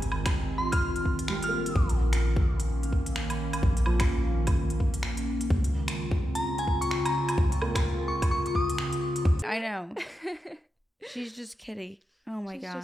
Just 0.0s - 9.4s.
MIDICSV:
0, 0, Header, 1, 6, 480
1, 0, Start_track
1, 0, Tempo, 468750
1, 1801, Time_signature, 4, 2, 24, 8
1, 9649, End_track
2, 0, Start_track
2, 0, Title_t, "Synth bell"
2, 0, Program_c, 0, 98
2, 595, Note_on_c, 0, 84, 85
2, 714, Note_off_c, 0, 84, 0
2, 737, Note_on_c, 0, 89, 87
2, 991, Note_off_c, 0, 89, 0
2, 1473, Note_on_c, 0, 89, 88
2, 1863, Note_off_c, 0, 89, 0
2, 6504, Note_on_c, 0, 82, 88
2, 6716, Note_off_c, 0, 82, 0
2, 6747, Note_on_c, 0, 80, 85
2, 6976, Note_on_c, 0, 85, 87
2, 6996, Note_off_c, 0, 80, 0
2, 7042, Note_off_c, 0, 85, 0
2, 7072, Note_on_c, 0, 85, 75
2, 7169, Note_off_c, 0, 85, 0
2, 7223, Note_on_c, 0, 82, 91
2, 7474, Note_off_c, 0, 82, 0
2, 8274, Note_on_c, 0, 85, 86
2, 8499, Note_off_c, 0, 85, 0
2, 8512, Note_on_c, 0, 85, 87
2, 8609, Note_off_c, 0, 85, 0
2, 8673, Note_on_c, 0, 85, 73
2, 8731, Note_off_c, 0, 85, 0
2, 8762, Note_on_c, 0, 87, 88
2, 9242, Note_off_c, 0, 87, 0
2, 9649, End_track
3, 0, Start_track
3, 0, Title_t, "Ambient pad"
3, 0, Program_c, 1, 92
3, 0, Note_on_c, 1, 51, 80
3, 0, Note_on_c, 1, 60, 76
3, 0, Note_on_c, 1, 65, 89
3, 1764, Note_off_c, 1, 60, 0
3, 1781, Note_off_c, 1, 65, 0
3, 1796, Note_on_c, 1, 58, 72
3, 1797, Note_on_c, 1, 61, 91
3, 5600, Note_off_c, 1, 58, 0
3, 5601, Note_off_c, 1, 51, 0
3, 5601, Note_off_c, 1, 61, 0
3, 5633, Note_on_c, 1, 49, 82
3, 5633, Note_on_c, 1, 65, 87
3, 5635, Note_on_c, 1, 60, 75
3, 9439, Note_off_c, 1, 49, 0
3, 9439, Note_off_c, 1, 65, 0
3, 9440, Note_off_c, 1, 60, 0
3, 9483, Note_on_c, 1, 51, 85
3, 9488, Note_on_c, 1, 61, 75
3, 9493, Note_on_c, 1, 67, 91
3, 9649, Note_off_c, 1, 51, 0
3, 9649, Note_off_c, 1, 61, 0
3, 9649, Note_off_c, 1, 67, 0
3, 9649, End_track
4, 0, Start_track
4, 0, Title_t, "Felt piano"
4, 0, Program_c, 2, 0
4, 0, Control_c, 2, 64, 127
4, 0, Note_on_c, 2, 56, 52
4, 0, Note_on_c, 2, 63, 61
4, 1326, Note_on_c, 2, 55, 52
4, 1522, Note_on_c, 2, 58, 51
4, 1780, Note_off_c, 2, 55, 0
4, 1813, Control_c, 2, 64, 0
4, 1815, Note_off_c, 2, 63, 0
4, 1823, Note_off_c, 2, 56, 0
4, 1949, Note_off_c, 2, 58, 0
4, 1992, Control_c, 2, 64, 127
4, 3956, Note_on_c, 2, 53, 51
4, 4415, Note_off_c, 2, 53, 0
4, 5653, Control_c, 2, 64, 0
4, 5848, Control_c, 2, 64, 127
4, 7802, Note_on_c, 2, 58, 65
4, 8258, Note_off_c, 2, 58, 0
4, 9493, Control_c, 2, 64, 0
4, 9649, End_track
5, 0, Start_track
5, 0, Title_t, "808-style bass"
5, 0, Program_c, 3, 38
5, 0, Note_on_c, 3, 32, 87
5, 1781, Note_off_c, 3, 32, 0
5, 1797, Note_on_c, 3, 34, 89
5, 3700, Note_off_c, 3, 34, 0
5, 3715, Note_on_c, 3, 34, 88
5, 5619, Note_off_c, 3, 34, 0
5, 5635, Note_on_c, 3, 37, 87
5, 7539, Note_off_c, 3, 37, 0
5, 7554, Note_on_c, 3, 37, 87
5, 9459, Note_off_c, 3, 37, 0
5, 9475, Note_on_c, 3, 39, 92
5, 9649, Note_off_c, 3, 39, 0
5, 9649, End_track
6, 0, Start_track
6, 0, Title_t, "Drums"
6, 24, Note_on_c, 9, 42, 42
6, 120, Note_on_c, 9, 77, 62
6, 126, Note_off_c, 9, 42, 0
6, 222, Note_off_c, 9, 77, 0
6, 263, Note_on_c, 9, 26, 106
6, 263, Note_on_c, 9, 42, 54
6, 263, Note_on_c, 9, 77, 65
6, 267, Note_on_c, 9, 36, 109
6, 365, Note_off_c, 9, 26, 0
6, 365, Note_off_c, 9, 42, 0
6, 365, Note_off_c, 9, 77, 0
6, 369, Note_off_c, 9, 36, 0
6, 742, Note_on_c, 9, 42, 57
6, 742, Note_on_c, 9, 77, 53
6, 745, Note_on_c, 9, 36, 103
6, 844, Note_off_c, 9, 42, 0
6, 844, Note_off_c, 9, 77, 0
6, 848, Note_off_c, 9, 36, 0
6, 981, Note_on_c, 9, 42, 32
6, 1080, Note_on_c, 9, 36, 56
6, 1083, Note_off_c, 9, 42, 0
6, 1182, Note_off_c, 9, 36, 0
6, 1218, Note_on_c, 9, 42, 56
6, 1313, Note_on_c, 9, 26, 104
6, 1321, Note_off_c, 9, 42, 0
6, 1415, Note_off_c, 9, 26, 0
6, 1460, Note_on_c, 9, 42, 46
6, 1562, Note_off_c, 9, 42, 0
6, 1701, Note_on_c, 9, 42, 54
6, 1798, Note_on_c, 9, 36, 117
6, 1804, Note_off_c, 9, 42, 0
6, 1900, Note_off_c, 9, 36, 0
6, 1940, Note_on_c, 9, 42, 43
6, 2042, Note_off_c, 9, 42, 0
6, 2179, Note_on_c, 9, 26, 105
6, 2179, Note_on_c, 9, 42, 53
6, 2281, Note_off_c, 9, 26, 0
6, 2281, Note_off_c, 9, 42, 0
6, 2421, Note_on_c, 9, 36, 106
6, 2524, Note_off_c, 9, 36, 0
6, 2659, Note_on_c, 9, 42, 56
6, 2762, Note_off_c, 9, 42, 0
6, 2901, Note_on_c, 9, 42, 31
6, 2996, Note_on_c, 9, 36, 57
6, 3003, Note_off_c, 9, 42, 0
6, 3098, Note_off_c, 9, 36, 0
6, 3137, Note_on_c, 9, 42, 54
6, 3234, Note_on_c, 9, 26, 105
6, 3240, Note_off_c, 9, 42, 0
6, 3337, Note_off_c, 9, 26, 0
6, 3379, Note_on_c, 9, 42, 44
6, 3379, Note_on_c, 9, 77, 49
6, 3482, Note_off_c, 9, 42, 0
6, 3482, Note_off_c, 9, 77, 0
6, 3618, Note_on_c, 9, 42, 53
6, 3618, Note_on_c, 9, 77, 59
6, 3717, Note_on_c, 9, 36, 113
6, 3721, Note_off_c, 9, 42, 0
6, 3721, Note_off_c, 9, 77, 0
6, 3819, Note_off_c, 9, 36, 0
6, 3858, Note_on_c, 9, 42, 43
6, 3951, Note_on_c, 9, 77, 60
6, 3961, Note_off_c, 9, 42, 0
6, 4053, Note_off_c, 9, 77, 0
6, 4093, Note_on_c, 9, 26, 104
6, 4093, Note_on_c, 9, 42, 51
6, 4093, Note_on_c, 9, 77, 60
6, 4102, Note_on_c, 9, 36, 107
6, 4195, Note_off_c, 9, 26, 0
6, 4195, Note_off_c, 9, 42, 0
6, 4195, Note_off_c, 9, 77, 0
6, 4205, Note_off_c, 9, 36, 0
6, 4577, Note_on_c, 9, 42, 55
6, 4577, Note_on_c, 9, 77, 49
6, 4582, Note_on_c, 9, 36, 104
6, 4680, Note_off_c, 9, 42, 0
6, 4680, Note_off_c, 9, 77, 0
6, 4684, Note_off_c, 9, 36, 0
6, 4814, Note_on_c, 9, 42, 30
6, 4917, Note_off_c, 9, 42, 0
6, 4917, Note_on_c, 9, 36, 58
6, 5019, Note_off_c, 9, 36, 0
6, 5056, Note_on_c, 9, 42, 54
6, 5149, Note_on_c, 9, 26, 103
6, 5159, Note_off_c, 9, 42, 0
6, 5252, Note_off_c, 9, 26, 0
6, 5297, Note_on_c, 9, 42, 43
6, 5400, Note_off_c, 9, 42, 0
6, 5538, Note_on_c, 9, 42, 52
6, 5636, Note_on_c, 9, 36, 113
6, 5640, Note_off_c, 9, 42, 0
6, 5739, Note_off_c, 9, 36, 0
6, 5778, Note_on_c, 9, 42, 42
6, 5881, Note_off_c, 9, 42, 0
6, 6021, Note_on_c, 9, 26, 100
6, 6021, Note_on_c, 9, 42, 51
6, 6123, Note_off_c, 9, 26, 0
6, 6123, Note_off_c, 9, 42, 0
6, 6261, Note_on_c, 9, 36, 100
6, 6363, Note_off_c, 9, 36, 0
6, 6505, Note_on_c, 9, 42, 52
6, 6607, Note_off_c, 9, 42, 0
6, 6741, Note_on_c, 9, 42, 29
6, 6836, Note_on_c, 9, 36, 57
6, 6844, Note_off_c, 9, 42, 0
6, 6938, Note_off_c, 9, 36, 0
6, 6982, Note_on_c, 9, 42, 49
6, 7079, Note_on_c, 9, 26, 99
6, 7085, Note_off_c, 9, 42, 0
6, 7181, Note_off_c, 9, 26, 0
6, 7225, Note_on_c, 9, 42, 41
6, 7225, Note_on_c, 9, 77, 51
6, 7327, Note_off_c, 9, 42, 0
6, 7327, Note_off_c, 9, 77, 0
6, 7461, Note_on_c, 9, 42, 50
6, 7461, Note_on_c, 9, 77, 60
6, 7555, Note_on_c, 9, 36, 109
6, 7564, Note_off_c, 9, 42, 0
6, 7564, Note_off_c, 9, 77, 0
6, 7658, Note_off_c, 9, 36, 0
6, 7702, Note_on_c, 9, 42, 41
6, 7799, Note_on_c, 9, 77, 60
6, 7805, Note_off_c, 9, 42, 0
6, 7901, Note_off_c, 9, 77, 0
6, 7939, Note_on_c, 9, 36, 97
6, 7943, Note_on_c, 9, 26, 100
6, 7943, Note_on_c, 9, 42, 52
6, 7943, Note_on_c, 9, 77, 61
6, 8042, Note_off_c, 9, 36, 0
6, 8045, Note_off_c, 9, 26, 0
6, 8045, Note_off_c, 9, 42, 0
6, 8045, Note_off_c, 9, 77, 0
6, 8419, Note_on_c, 9, 36, 97
6, 8421, Note_on_c, 9, 42, 53
6, 8421, Note_on_c, 9, 77, 52
6, 8522, Note_off_c, 9, 36, 0
6, 8523, Note_off_c, 9, 42, 0
6, 8523, Note_off_c, 9, 77, 0
6, 8661, Note_on_c, 9, 42, 29
6, 8756, Note_on_c, 9, 36, 57
6, 8763, Note_off_c, 9, 42, 0
6, 8858, Note_off_c, 9, 36, 0
6, 8904, Note_on_c, 9, 42, 52
6, 8995, Note_on_c, 9, 26, 94
6, 9006, Note_off_c, 9, 42, 0
6, 9098, Note_off_c, 9, 26, 0
6, 9140, Note_on_c, 9, 42, 42
6, 9242, Note_off_c, 9, 42, 0
6, 9378, Note_on_c, 9, 42, 53
6, 9475, Note_on_c, 9, 36, 107
6, 9481, Note_off_c, 9, 42, 0
6, 9578, Note_off_c, 9, 36, 0
6, 9618, Note_on_c, 9, 42, 41
6, 9649, Note_off_c, 9, 42, 0
6, 9649, End_track
0, 0, End_of_file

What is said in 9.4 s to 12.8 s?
I know. She's just Kitty. Oh my She's gosh.